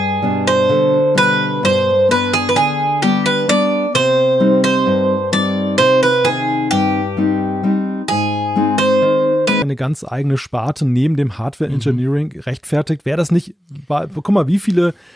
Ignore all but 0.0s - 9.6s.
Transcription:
Already playing: G2 G#4
0.22 B2 G3 D4
0.47 C5
0.69 D3
1.14 B2 G3 D4 B4
1.63 G2 C5
2.09 B3 D4 B4
2.33 G#4
2.49 B4
2.55 D3 G#4
3.02 G3 B3 D4 G4
3.26 B4
3.48 G3 B3 D4 D5
3.94 C3 C5
4.40 G3 C4 D#4
4.64 C5
4.86 G2
5.32 G3 C4 D#4 D5
5.78 C3 C5
6.03 B4
6.24 D#3 C4 D#4 G#4
6.71 G2 G4
7.17 G3 C4 D#4
7.63 G3 C4 D#4
8.08 G#2 G#4
8.56 G#3 C4 D#4
8.78 C5
9.02 D#3
9.47 G#3 C4 D#4 B4

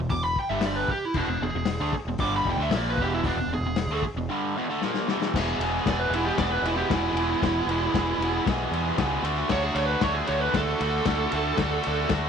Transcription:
0.00 E2 B2
0.09 E1 E2 B2 D6, kick, open hi-hat
0.24 B5
0.36 G5, kick
0.49 G1 G2 D3 G3 E5
0.61 snare, open hi-hat
0.66 D5
0.76 B4
0.88 G4, muted fingered electric bass stroke, muted overdriven electric guitar stroke, kick
1.05 E4
1.14 E1 E2 D4, kick, crash
1.18 B2
1.27 E1 E2 B2
1.41 E1 E2 B2 G#4
1.54 E1 E2 B2
1.65 snare, open hi-hat
1.80 D2 D3 A3
1.93 muted fingered electric bass stroke, muted overdriven electric guitar stroke, kick
2.05 E1 E2 B2
2.18 G1 G2 D3 G3 D6, kick, open hi-hat
2.36 B5
2.45 E1 E2 B2, kick
2.51 G5
2.57 D2 D3
2.61 A3 E5
2.69 A#1, snare, open hi-hat
2.74 A#2 F3 A#3 D5
2.90 B4
2.98 E1 E2 B2 E3 G4, kick
3.14 E4
3.24 E1 E2 B2 D4, kick, open hi-hat
3.35 E1
3.41 E2 B2
3.47 E1
3.53 E2 B2 G#4
3.60 E1
3.66 E2 B2
3.76 snare, open hi-hat
3.87 D2
3.91 D3 A3
4.02 muted fingered electric bass stroke, muted overdriven electric guitar stroke, kick
4.14 E1 E2 B2
4.29 G2 D3 G3
4.57 E2 B2
4.69 D3 A3
4.82 A#2 F3 A#3, snare
4.94 snare
5.08 E2 B2 E3, snare
5.22 snare
5.34 E1 E2 B2 E3 G#3, kick, snare, crash
5.38 B3 G#4
5.58 E1 E2 B2, ride
5.63 E3 G#3 B3 G#4
5.86 E1 E2 B2 E3 G#3 B3 D5, kick, snare, ride
5.90 G#4
5.99 B4
6.09 E1 E2 B2
6.13 E3 G#3 B3 E4 G#4, ride
6.25 G4
6.38 E1 E2 B2 E3 G#3 B3 D5, kick, snare, ride
6.43 G#4
6.51 B4
6.62 E1 E2 B2 E3 G#3 E4, ride
6.66 B3 G#4
6.77 G4
6.89 E1 E2 B2 E3 G#3 E4, kick, snare, ride
6.93 B3 G#4
7.13 E1 E2, ride
7.18 B2 E3 G#3 B3 G#4
7.42 E1 E2 B2 E3 G#3 B3, kick, snare, ride
7.46 G#4
7.67 E1 E2 B2 E3 G#3, ride
7.72 B3 G#4
7.94 E1 E2 B2 E3 G#3, kick, snare, ride
7.98 B3 G#4
8.18 E1 E2
8.22 B2 E3 G#3 B3 G#4, ride
8.46 B1 E2 B2 E3 G#3 B3, kick, snare, ride
8.51 G#4
8.71 E2 B2 E3 G#3, ride
8.75 B3 G#4
8.97 C#2 E2 B2 E3 G#3 B3 G#4, kick, snare, ride
9.22 D2 D3 A3 D4 F#4, ride
9.49 D2 D3 A3 D4 F#4 C#5, kick, snare, crash
9.64 G#4
9.75 D2 D3 A3 D4 F#4 C#5, ride
9.86 B4
10.01 D2 D3 A3 D4 F#4 C#5, kick, snare, ride
10.14 G#4
10.27 D2 D3 A3 D4 F#4 C#5, ride
10.41 B4
10.54 D2 D3 A3 D4 F#4 A4, kick, snare, ride
10.80 D2 D3 A3 D4 F#4, ride
11.05 D2 D3 A3 D4 F#4, kick, snare, ride
11.32 D2 D3 A3 D4 F#4, ride
11.57 D2 D3 A3 D4, kick, snare, ride
11.61 F#4
11.83 D2 D3 A3, ride
11.88 D4 F#4
12.09 D2 D3 A3, kick, snare, ride
12.14 D4 F#4

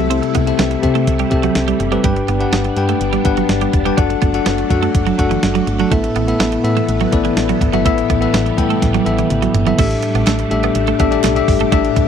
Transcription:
Already playing: C2 C3 G3 A3 C4 E4 G4 A4 E5
0.10 C4, closed hi-hat
0.23 muted clean electric guitar stroke, closed hi-hat
0.35 C2 B3, kick, closed hi-hat
0.46 C4 G4 A4 E5, closed hi-hat
0.59 C2 B3, snare, closed hi-hat
0.71 muted clean electric guitar stroke, closed hi-hat
0.82 C3 C4 G4 A4 E5, kick, closed hi-hat
0.95 A3, closed hi-hat
1.07 C2, kick, closed hi-hat
1.19 G3, closed hi-hat
1.30 C2 C4 G4 A4 E5, muted clean electric guitar stroke, kick, closed hi-hat
1.43 F#3, closed hi-hat
1.55 C2, snare, closed hi-hat
1.68 G3, closed hi-hat
1.80 F#1, muted clean electric guitar stroke, closed hi-hat
1.91 G3 C4 G4 A4 B4, closed hi-hat
2.04 G1 G2 G3 B3 D4 G4 B4 G5, kick, closed hi-hat
2.16 muted clean electric guitar stroke, closed hi-hat
2.28 G1 B3, closed hi-hat
2.40 D4 G4 B4 F#5, closed hi-hat
2.52 G1 B3, snare, closed hi-hat
2.64 muted clean electric guitar stroke, closed hi-hat
2.76 G2 D4 G4 B4 G5, closed hi-hat
2.89 A3, closed hi-hat
3.01 G1, closed hi-hat
3.13 G3, closed hi-hat
3.25 G1 D4 G4 B4 F#5, muted clean electric guitar stroke, kick, closed hi-hat
3.37 F#3, closed hi-hat
3.49 G1, snare, closed hi-hat
3.61 G3, closed hi-hat
3.73 E1, muted clean electric guitar stroke, kick, closed hi-hat
3.85 G3 D4 G4 B4 G5, closed hi-hat
3.97 F#1 F#3 A3 D4 F#4 A4 F#5, kick, closed hi-hat
4.10 muted clean electric guitar stroke, closed hi-hat
4.22 F#1 B3, kick, closed hi-hat
4.34 D4 F#4 A4 F#5, closed hi-hat
4.46 F#1 B3, snare, closed hi-hat
4.58 muted clean electric guitar stroke, closed hi-hat
4.70 F#2 D4 F#4 A4 F#5, kick, closed hi-hat
4.83 A3, closed hi-hat
4.95 F#1, kick, closed hi-hat
5.06 F#3, closed hi-hat
5.18 F#1 D4 F#4 A4 F#5, muted clean electric guitar stroke, kick, closed hi-hat
5.31 E3, closed hi-hat
5.43 F#1, snare, closed hi-hat
5.55 F#3, closed hi-hat
5.67 G1, muted clean electric guitar stroke, closed hi-hat
5.79 F#3 D4 F#4 A4 F#5, closed hi-hat
5.91 A1 A2 E3 A3 B3 E4 A4 E5, kick, closed hi-hat
6.04 muted clean electric guitar stroke, closed hi-hat
6.16 A1 B3, closed hi-hat
6.27 B3 E4 A4 E5, closed hi-hat
6.40 A1 B3, snare, closed hi-hat
6.52 muted clean electric guitar stroke, closed hi-hat
6.63 A2 B3 E4 A4 E5, closed hi-hat
6.77 A3, closed hi-hat
6.89 A1, closed hi-hat
7.01 F#3, closed hi-hat
7.12 A1 B3 E4 A4 D5, muted clean electric guitar stroke, kick, closed hi-hat
7.25 E3, closed hi-hat
7.37 A1, snare, closed hi-hat
7.49 F#3, closed hi-hat
7.61 G1, muted clean electric guitar stroke, kick, closed hi-hat
7.72 F#3 B3 E4 A4 E5, closed hi-hat
7.85 A1 A2 G3 A3 B3 E4 A4 E5, kick, closed hi-hat
7.98 muted clean electric guitar stroke, closed hi-hat
8.10 A1 B3, kick, closed hi-hat
8.21 B3 E4 A4 E5, closed hi-hat
8.34 A1 B3, snare, closed hi-hat
8.46 muted clean electric guitar stroke, closed hi-hat
8.57 A2 B3 E4 A4 G5, kick, closed hi-hat
8.70 A3, closed hi-hat
8.82 A1, kick, snare, closed hi-hat
8.94 F#3, closed hi-hat
9.05 A1 B3 E4 A4 E5, muted clean electric guitar stroke, closed hi-hat, high tom
9.18 E3, closed hi-hat, high tom
9.30 A1, closed hi-hat, mid tom
9.42 F#3, closed hi-hat
9.54 G1, muted clean electric guitar stroke, closed hi-hat, floor tom
9.66 F#3 B3 E4 A4 E5, closed hi-hat, floor tom
9.78 A1 A2 G3 A3 D4 G4 A4 E5, kick, closed hi-hat, crash
9.91 closed hi-hat
10.02 muted clean electric guitar stroke, closed hi-hat
10.15 A1 B3, closed hi-hat
10.27 A1 A3, snare, clap, closed hi-hat
10.39 muted clean electric guitar stroke, closed hi-hat
10.50 A1 D4 G4 A4 E5, closed hi-hat
10.63 B3, closed hi-hat
10.75 A1, muted clean electric guitar stroke, closed hi-hat
10.87 A3, closed hi-hat
10.99 A1 B3 D4 G4 A4 E5, kick, closed hi-hat
11.11 D4 G4 A4 E5, closed hi-hat
11.24 B1 A3, snare, clap, closed hi-hat
11.36 D4 G4 A4 E5, closed hi-hat
11.48 G1, muted clean electric guitar stroke, kick, open hi-hat
11.60 A3, closed hi-hat
11.72 A1 A2 A3 B3 D4 G4 A4 E5, kick, closed hi-hat
11.85 closed hi-hat
11.96 muted clean electric guitar stroke, kick, closed hi-hat

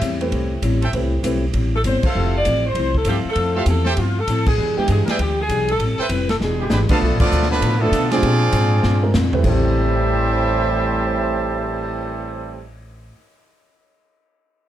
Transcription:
Already playing: E5
0.01 E2 A2 G3 C4 E4, kick, hi-hat pedal, ride
0.21 A3 C4 E4 G4 B4, ride
0.32 C2 A2 G3 C4 E4, kick, ride
0.62 A1 A2 G3 C4 E4, kick, hi-hat pedal, ride
0.81 A4 C5 E5 G5, ride
0.93 C2 A2 G3 A3 C4 E4 G4 B4, kick, ride
1.23 B1 A2 G3 A3 C4 E4 G4 B4, kick, hi-hat pedal, ride
1.53 A1 A2 G3 C4 E4, kick, ride
1.76 A4
1.84 G1 A2 G3 C4 E4 C5, kick, hi-hat pedal, ride
2.03 A4 C5 E5 F5, kick, crash
2.07 A4
2.14 F1 F3 A3 C4 E4 F4 G4
2.38 D5
2.45 A1 F3 A3 C4 E4, kick, hi-hat pedal, ride
2.67 C5
2.75 C2 F3 A3 C4, kick, ride
2.79 E4
2.95 A4, kick
3.05 G2 F3 A3 C4 E4 G4 A4 C5 E5 F5, kick, hi-hat pedal, ride
3.25 muted upright bass stroke
3.30 A4
3.35 F2 F3 A3 C4, kick, ride
3.40 E4
3.55 A3 C4 E4 F4 G4 A4 C5 E5 F5
3.66 E2 F3 A3 C4 E4 G#4 A4, kick, hi-hat pedal, ride
3.85 A4 C5 E5 G5, snare
3.90 G4
3.97 G2 F3 A3 C4 E4 F4, kick, ride
4.19 A4
4.27 A2 F3 A3 C4 E4, kick, hi-hat pedal, ride
4.46 G#4, kick, crash
4.57 E2 E3 G#3 D4 G4
4.77 G#3 B3 D4 E4 G4, muted upright bass stroke
4.88 G2 E3 G#3 D4 G4 G#4, kick, hi-hat pedal, ride
5.05 G#4 A#4 D5 E5 G5, muted upright bass stroke, snare, ride
5.09 B4
5.19 D2 E3 G#3 D4 G4, kick, ride
5.41 G#4
5.49 B1 E3 G#3 D4 G4, kick, hi-hat pedal, ride
5.68 A4, ride
5.79 A1 A2 G3 C4, kick, ride
5.83 E4
5.98 A4 B4 C5 E5 G5, muted upright bass stroke
6.09 F1 A2 G3 C4 E4, kick, hi-hat pedal, ride
6.29 A4, snare, ride
6.39 E1 B2 D3 E3 G#3 G#4, snare
6.44 D4 G4
6.58 B2 D3 G3 G#3 B3 G4
6.69 G#1 D3 E3 G#3 B3 D4 G4 B4, snare, hi-hat pedal
6.88 D3 F3 A3 B3 D4 F4 A4 B4 D5 F5 A5, kick, crash
7.01 B1 B2 A3 D4 F4
7.12 A1
7.20 F1 F3 A3 B3 D4 F4 A4 D5, kick, crash
7.32 D2 B2 A3 D4 F4, hi-hat pedal
7.43 snare
7.48 D3 F3 A3 B3 D4 F4 B4
7.53 snare
7.61 A2 B2 A3 D4 F4, kick, ride
7.78 D3 F3 A3 B3 D4 F4 A4
7.83 D4 A4
7.92 B2 A3 D4 F4, kick, hi-hat pedal, ride
8.10 F3 G#3 C4 D4 F4 G4 G#4 D5, snare, ride
8.22 A#2 G#3 C4 D4, kick, ride
8.52 G#2 A#2 G#3 C4 D4, kick, hi-hat pedal, ride
8.83 G2 A#2 G#3 C4 D4, snare
9.03 G#3 C4 D4 F4 A#4
9.14 F2 A#2 G#3 C4 D4, snare, hi-hat pedal
9.33 A3 C4 E4 G4 B4, floor tom
9.43 A1 A2 E3 G3 A3 C4 G4 C5 E5 A5, kick, crash
9.47 G3 C4
9.55 E4
9.63 cymbal swell

